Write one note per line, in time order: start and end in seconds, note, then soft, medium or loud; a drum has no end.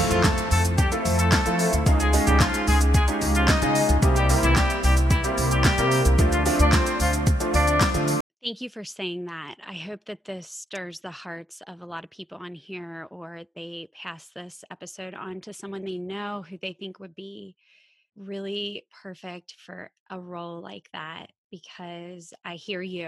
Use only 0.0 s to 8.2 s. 0.00 0.74 A3 medium
0.00 0.74 C4 medium
0.00 0.75 E4 medium
0.00 0.75 F4 medium
0.00 0.75 A4 loud
0.00 impact medium
0.11 0.30 F2 loud
0.11 0.22 F3 medium
0.11 0.22 F4 medium
0.11 closed hi-hat medium
0.11 shaker medium
0.24 0.47 A3 medium
0.24 0.46 A4 medium
0.24 kick loud
0.24 snare loud
0.24 clap loud
0.24 closed hi-hat medium
0.24 shaker medium
0.38 closed hi-hat medium
0.38 shaker medium
0.51 0.89 F2 medium
0.51 0.63 A3 medium
0.51 0.62 A4 medium
0.51 open hi-hat medium
0.51 shaker medium
0.65 closed hi-hat medium
0.65 shaker medium
0.78 0.90 G3 medium
0.78 0.89 G4 medium
0.78 kick loud
0.78 closed hi-hat medium
0.78 shaker medium
0.92 1.36 A3 medium
0.92 1.36 C4 medium
0.92 1.36 E4 medium
0.92 1.36 F4 medium
0.92 1.36 A4 medium
0.92 closed hi-hat medium
0.92 shaker medium
1.05 1.34 F2 medium
1.05 open hi-hat medium
1.05 shaker medium
1.19 1.30 A3 medium
1.19 1.30 A4 medium
1.19 closed hi-hat medium
1.19 shaker medium
1.32 1.71 A3 medium
1.32 1.70 A4 medium
1.32 kick loud
1.32 snare loud
1.32 clap loud
1.32 closed hi-hat medium
1.32 shaker medium
1.46 1.65 F3 medium
1.46 1.79 A3 medium
1.46 1.79 C4 medium
1.46 1.79 E4 medium
1.46 1.79 F4 medium
1.46 1.79 A4 medium
1.46 closed hi-hat medium
1.46 shaker medium
1.59 open hi-hat medium
1.59 shaker medium
1.59 shaker soft
1.73 1.82 D2 medium
1.73 closed hi-hat medium
1.73 shaker medium
1.86 2.15 C#2 loud
1.86 2.08 G#3 medium
1.86 2.08 C#4 medium
1.86 2.08 D#4 medium
1.86 2.09 F4 medium
1.86 2.09 G#4 medium
1.86 kick loud
1.86 closed hi-hat medium
1.86 shaker medium
2.00 2.11 G#3 medium
2.00 2.11 G#4 medium
2.00 closed hi-hat medium
2.00 shaker soft
2.00 shaker medium
2.13 2.91 G#3 medium
2.13 2.91 C#4 medium
2.13 2.91 D#4 medium
2.13 2.91 F4 medium
2.13 2.91 G#4 loud
2.13 open hi-hat medium
2.13 shaker medium
2.27 2.46 C#2 loud
2.27 2.38 G3 medium
2.27 2.38 G4 medium
2.27 closed hi-hat soft
2.27 shaker medium
2.40 2.63 F3 medium
2.40 2.62 F4 medium
2.40 kick loud
2.40 snare loud
2.40 clap loud
2.40 closed hi-hat medium
2.40 shaker medium
2.54 closed hi-hat medium
2.54 shaker medium
2.67 3.05 C#2 medium
2.67 2.79 G#3 medium
2.67 2.78 G#4 medium
2.67 open hi-hat medium
2.67 shaker medium
2.67 shaker soft
2.81 closed hi-hat medium
2.81 shaker medium
2.94 3.06 G#3 medium
2.94 3.05 G#4 medium
2.94 kick loud
2.94 closed hi-hat medium
2.94 shaker medium
3.08 3.52 G#3 medium
3.08 3.52 C#4 medium
3.08 3.52 D#4 medium
3.08 3.52 F4 medium
3.08 3.52 G4 medium
3.08 closed hi-hat medium
3.08 shaker medium
3.21 3.50 C#2 loud
3.21 open hi-hat medium
3.21 shaker medium
3.35 3.46 F3 medium
3.35 3.46 F4 medium
3.35 closed hi-hat medium
3.35 shaker medium
3.48 3.87 D#4 medium
3.48 3.87 D#5 medium
3.48 kick loud
3.48 snare loud
3.48 clap loud
3.48 closed hi-hat medium
3.48 shaker medium
3.62 3.81 C#3 medium
3.62 3.95 G#3 medium
3.62 3.95 C#4 medium
3.62 3.95 D#4 medium
3.62 3.95 F4 medium
3.62 3.95 G#4 medium
3.62 closed hi-hat medium
3.62 shaker medium
3.75 open hi-hat medium
3.75 shaker medium
3.75 shaker soft
3.89 3.98 C#2 loud
3.89 closed hi-hat medium
3.89 shaker medium
4.02 4.31 C2 loud
4.02 4.25 G3 medium
4.02 4.25 A#3 medium
4.02 4.25 C4 medium
4.02 4.25 E4 medium
4.02 4.25 G4 medium
4.02 kick loud
4.02 closed hi-hat medium
4.02 shaker medium
4.16 4.27 G3 medium
4.16 4.27 G4 medium
4.16 closed hi-hat medium
4.16 shaker soft
4.16 shaker medium
4.29 5.07 G3 medium
4.29 5.07 A#3 medium
4.29 5.07 C4 medium
4.29 5.07 E4 medium
4.29 5.07 G4 medium
4.29 open hi-hat medium
4.29 shaker medium
4.43 4.62 C2 loud
4.43 4.55 E3 medium
4.43 4.54 E4 medium
4.43 closed hi-hat medium
4.43 shaker medium
4.56 4.79 G3 medium
4.56 4.78 G4 medium
4.56 kick loud
4.56 snare loud
4.56 clap loud
4.56 closed hi-hat medium
4.56 shaker medium
4.70 closed hi-hat medium
4.70 shaker medium
4.84 5.21 C2 loud
4.84 4.95 G3 medium
4.84 4.95 G4 medium
4.84 open hi-hat medium
4.84 shaker medium
4.97 closed hi-hat medium
4.97 shaker medium
5.11 5.22 E3 medium
5.11 5.22 E4 medium
5.11 kick loud
5.11 closed hi-hat medium
5.11 shaker medium
5.24 5.68 G3 medium
5.24 5.68 A#3 medium
5.24 5.68 C4 medium
5.24 5.68 E4 medium
5.24 5.69 G4 medium
5.24 closed hi-hat medium
5.24 shaker medium
5.38 5.66 C2 loud
5.38 open hi-hat medium
5.38 shaker medium
5.51 5.63 G3 medium
5.51 5.62 G4 medium
5.51 closed hi-hat medium
5.51 shaker medium
5.64 6.03 G3 medium
5.64 6.03 G4 medium
5.64 kick loud
5.64 snare loud
5.64 clap loud
5.64 closed hi-hat medium
5.64 shaker medium
5.78 5.97 C3 medium
5.78 6.11 G3 medium
5.78 6.11 A#3 medium
5.78 6.11 C4 medium
5.78 6.11 E4 medium
5.78 6.12 A#4 medium
5.78 closed hi-hat medium
5.78 shaker medium
5.91 open hi-hat medium
5.91 shaker medium
5.91 shaker soft
6.05 6.15 C2 medium
6.05 closed hi-hat medium
6.05 shaker medium
6.05 shaker soft
6.19 6.47 D2 loud
6.19 6.41 F3 medium
6.19 6.41 A3 medium
6.19 6.41 C4 medium
6.19 6.41 D4 medium
6.19 6.41 F4 medium
6.19 kick loud
6.19 closed hi-hat medium
6.19 shaker medium
6.32 6.44 F3 medium
6.32 6.43 F4 medium
6.32 closed hi-hat medium
6.32 shaker medium
6.45 7.23 F3 medium
6.45 7.23 A3 medium
6.45 7.23 C4 medium
6.45 7.23 D4 medium
6.45 7.23 F4 loud
6.45 open hi-hat medium
6.45 shaker medium
6.59 6.78 D2 loud
6.59 6.70 D4 medium
6.59 6.71 D5 medium
6.59 closed hi-hat soft
6.59 shaker medium
6.73 6.95 C4 medium
6.73 6.95 C5 medium
6.73 kick loud
6.73 snare loud
6.73 clap loud
6.73 closed hi-hat medium
6.73 shaker medium
6.86 closed hi-hat medium
6.86 shaker medium
7.00 7.38 D2 medium
7.00 7.11 F3 medium
7.00 7.11 F4 medium
7.00 open hi-hat medium
7.00 shaker medium
7.13 closed hi-hat medium
7.13 shaker medium
7.27 kick loud
7.27 closed hi-hat medium
7.27 shaker medium
7.40 7.85 F3 medium
7.40 7.85 A3 medium
7.40 7.85 C4 medium
7.40 7.85 D4 medium
7.40 7.85 F4 medium
7.40 closed hi-hat medium
7.40 shaker medium
7.54 7.82 D2 loud
7.54 7.92 D4 medium
7.54 7.92 D5 medium
7.54 open hi-hat medium
7.54 shaker medium
7.67 closed hi-hat medium
7.67 shaker medium
7.81 kick loud
7.81 snare loud
7.81 clap loud
7.81 closed hi-hat medium
7.81 shaker medium
7.94 8.13 D3 medium
7.94 8.21 F3 medium
7.94 8.21 A3 medium
7.94 8.21 C4 medium
7.94 8.21 D4 medium
7.94 8.21 F4 medium
7.94 closed hi-hat medium
7.94 shaker medium
8.08 open hi-hat medium
8.08 shaker medium
8.08 shaker soft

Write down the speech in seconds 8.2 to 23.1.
Thank you for saying that. I hope that this stirs the hearts of a lot of people on here, or they pass this episode on to someone they know who they think would be really perfect for a role like that because I hear you.